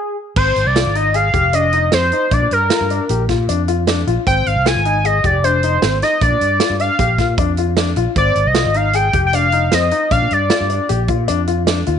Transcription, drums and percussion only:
0.36 kick medium
0.36 crash medium
0.56 closed hi-hat medium
0.76 snare loud
0.76 closed hi-hat medium
0.95 closed hi-hat medium
1.14 closed hi-hat medium
1.34 kick medium
1.34 closed hi-hat medium
1.53 closed hi-hat medium
1.73 closed hi-hat medium
1.92 snare medium
1.92 closed hi-hat medium
2.12 closed hi-hat medium
2.31 kick medium
2.31 closed hi-hat medium
2.51 closed hi-hat medium
2.70 snare loud
2.70 closed hi-hat medium
2.90 closed hi-hat medium
3.09 closed hi-hat medium
3.29 kick medium
3.29 snare soft
3.29 closed hi-hat medium
3.49 closed hi-hat medium
3.68 closed hi-hat medium
3.87 snare medium
3.87 closed hi-hat medium
4.07 closed hi-hat medium
4.27 kick medium
4.27 closed hi-hat medium
4.46 closed hi-hat medium
4.66 snare medium
4.66 closed hi-hat medium
4.85 closed hi-hat medium
5.05 closed hi-hat medium
5.24 kick medium
5.24 closed hi-hat medium
5.44 closed hi-hat medium
5.63 closed hi-hat medium
5.82 snare loud
5.82 closed hi-hat medium
6.02 snare soft
6.02 closed hi-hat medium
6.21 kick medium
6.21 closed hi-hat medium
6.41 closed hi-hat medium
6.60 snare loud
6.60 closed hi-hat medium
6.80 closed hi-hat medium
6.99 kick loud
6.99 closed hi-hat medium
7.18 kick medium
7.18 snare soft
7.18 closed hi-hat medium
7.38 kick loud
7.38 closed hi-hat medium
7.57 closed hi-hat medium
7.77 snare loud
7.77 closed hi-hat medium
7.96 closed hi-hat medium
8.16 kick medium
8.16 closed hi-hat medium
8.35 closed hi-hat medium
8.55 snare loud
8.55 closed hi-hat medium
8.74 closed hi-hat medium
8.93 closed hi-hat medium
9.13 kick medium
9.13 closed hi-hat medium
9.33 closed hi-hat medium
9.52 closed hi-hat medium
9.72 snare medium
9.72 closed hi-hat medium
9.91 closed hi-hat medium
10.11 kick medium
10.11 closed hi-hat medium
10.31 closed hi-hat medium
10.50 snare loud
10.50 closed hi-hat medium
10.70 closed hi-hat medium
10.89 closed hi-hat medium
11.08 kick medium
11.08 closed hi-hat medium
11.28 closed hi-hat medium
11.47 closed hi-hat medium
11.67 snare medium
11.67 closed hi-hat medium
11.86 closed hi-hat medium

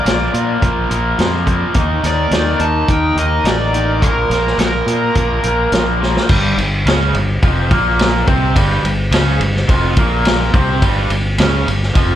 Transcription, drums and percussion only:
0.06 snare loud
0.06 closed hi-hat medium
0.34 closed hi-hat medium
0.62 kick loud
0.62 closed hi-hat medium
0.91 closed hi-hat medium
1.19 snare loud
1.19 closed hi-hat medium
1.47 kick medium
1.47 closed hi-hat medium
1.74 kick loud
1.74 closed hi-hat medium
2.04 snare soft
2.04 closed hi-hat medium
2.31 snare medium
2.31 closed hi-hat medium
2.59 closed hi-hat medium
2.88 kick medium
2.88 closed hi-hat medium
3.17 closed hi-hat medium
3.45 snare loud
3.45 closed hi-hat medium
3.74 closed hi-hat medium
4.02 kick medium
4.02 closed hi-hat medium
4.31 snare soft
4.31 closed hi-hat medium
4.47 snare soft
4.59 snare loud
4.59 closed hi-hat medium
4.88 closed hi-hat medium
5.15 kick loud
5.15 closed hi-hat medium
5.43 closed hi-hat medium
5.72 snare loud
5.72 closed hi-hat medium
6.03 snare medium
6.17 snare medium
6.29 kick loud
6.29 crash loud
6.58 ride medium
6.87 snare loud
6.87 ride medium
7.14 ride medium
7.43 kick medium
7.43 ride medium
7.71 kick loud
7.71 ride medium
7.99 snare loud
7.99 ride medium
8.27 kick loud
8.27 ride medium
8.56 kick medium
8.56 ride medium
8.85 ride medium
9.12 snare loud
9.12 ride loud
9.41 ride medium
9.56 snare soft
9.69 kick loud
9.69 ride medium
9.97 kick loud
9.97 ride medium
10.25 snare loud
10.25 ride medium
10.54 kick loud
10.54 ride medium
10.82 kick medium
10.82 ride medium
11.10 ride medium
11.38 snare loud
11.38 ride medium
11.68 ride medium
11.83 snare soft
11.95 kick loud
11.95 ride medium

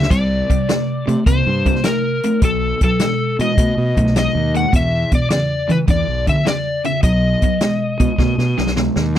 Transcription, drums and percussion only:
0.02 snare medium
0.11 kick loud
0.11 closed hi-hat medium
0.11 crash medium
0.50 kick medium
0.50 closed hi-hat medium
0.69 snare loud
0.69 closed hi-hat medium
1.08 closed hi-hat medium
1.26 kick loud
1.26 closed hi-hat medium
1.66 kick medium
1.66 closed hi-hat soft
1.75 snare soft
1.83 snare loud
1.83 closed hi-hat medium
2.23 closed hi-hat medium
2.42 kick loud
2.42 closed hi-hat medium
2.81 kick medium
2.81 closed hi-hat medium
2.99 snare loud
2.99 closed hi-hat medium
3.39 closed hi-hat medium
3.58 kick loud
3.58 closed hi-hat medium
3.97 kick medium
3.97 closed hi-hat medium
4.07 snare soft
4.16 snare loud
4.16 closed hi-hat medium
4.55 closed hi-hat medium
4.73 kick loud
4.73 closed hi-hat medium
5.12 kick medium
5.12 closed hi-hat medium
5.30 snare loud
5.30 closed hi-hat medium
5.70 closed hi-hat medium
5.88 kick loud
5.88 closed hi-hat medium
6.27 kick medium
6.27 closed hi-hat medium
6.46 snare loud
6.46 closed hi-hat medium
6.84 closed hi-hat medium
7.03 kick loud
7.03 closed hi-hat medium
7.42 kick medium
7.42 closed hi-hat medium
7.60 snare medium
7.60 closed hi-hat medium
8.00 kick medium
8.00 closed hi-hat medium
8.18 kick loud
8.18 snare medium
8.38 snare medium
8.58 snare medium
8.67 snare medium
8.76 snare medium
8.96 snare medium
9.15 snare medium

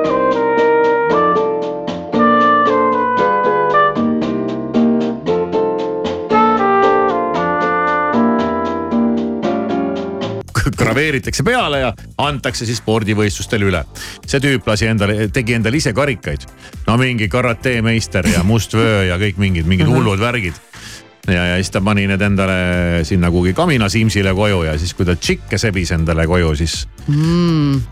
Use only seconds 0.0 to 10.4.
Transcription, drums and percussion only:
0.04 kick medium
0.04 cross-stick medium
0.04 snare soft
0.31 snare soft
0.57 snare soft
0.83 kick soft
0.83 snare soft
1.10 kick medium
1.10 cross-stick medium
1.10 snare soft
1.36 snare soft
1.62 snare soft
1.87 kick soft
1.87 cross-stick medium
1.87 snare soft
2.13 kick medium
2.13 snare soft
2.40 snare soft
2.66 cross-stick medium
2.66 snare soft
2.91 kick soft
2.91 snare soft
3.17 kick medium
3.17 cross-stick medium
3.17 snare soft
3.44 snare soft
3.70 snare soft
3.96 kick soft
3.96 snare soft
4.22 kick medium
4.22 cross-stick medium
4.22 snare soft
4.48 snare soft
4.74 snare soft
5.00 kick soft
5.00 snare soft
5.26 kick medium
5.26 cross-stick medium
5.26 snare soft
5.52 snare soft
5.78 snare soft
6.04 kick soft
6.04 cross-stick medium
6.04 snare soft
6.30 kick medium
6.30 snare soft
6.30 crash medium
6.56 snare soft
6.82 cross-stick medium
6.82 snare soft
7.08 kick soft
7.08 snare soft
7.34 kick medium
7.34 cross-stick medium
7.34 snare soft
7.60 snare soft
7.87 snare soft
8.13 kick soft
8.13 snare soft
8.38 kick medium
8.38 cross-stick medium
8.38 snare soft
8.64 snare soft
8.91 snare soft
9.17 kick soft
9.17 snare soft
9.43 kick medium
9.43 cross-stick medium
9.43 snare soft
9.69 snare soft
9.95 snare soft
10.21 kick soft
10.21 cross-stick medium
10.21 snare soft

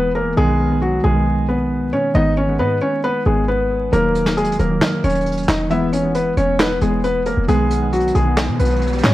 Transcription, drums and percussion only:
3.93 closed hi-hat medium
4.15 closed hi-hat medium
4.26 snare medium
4.37 closed hi-hat medium
4.45 closed hi-hat medium
4.52 closed hi-hat medium
4.59 closed hi-hat medium
4.82 snare loud
4.82 clap loud
5.04 closed hi-hat medium
5.09 closed hi-hat medium
5.15 closed hi-hat medium
5.21 closed hi-hat soft
5.26 closed hi-hat medium
5.32 closed hi-hat medium
5.37 closed hi-hat medium
5.43 closed hi-hat medium
5.48 snare loud
5.48 clap medium
5.71 closed hi-hat medium
5.93 closed hi-hat medium
6.15 closed hi-hat medium
6.37 closed hi-hat medium
6.59 snare loud
6.59 clap loud
6.81 closed hi-hat medium
7.04 closed hi-hat medium
7.26 closed hi-hat medium
7.48 closed hi-hat medium
7.71 closed hi-hat medium
7.93 closed hi-hat medium
8.00 closed hi-hat medium
8.08 closed hi-hat medium
8.15 closed hi-hat medium
8.37 snare loud
8.37 clap loud
8.59 closed hi-hat medium
8.65 closed hi-hat medium
8.70 closed hi-hat medium
8.76 closed hi-hat soft
8.82 closed hi-hat medium
8.87 closed hi-hat medium
8.93 closed hi-hat medium
8.98 closed hi-hat medium
9.04 snare loud
9.04 clap medium

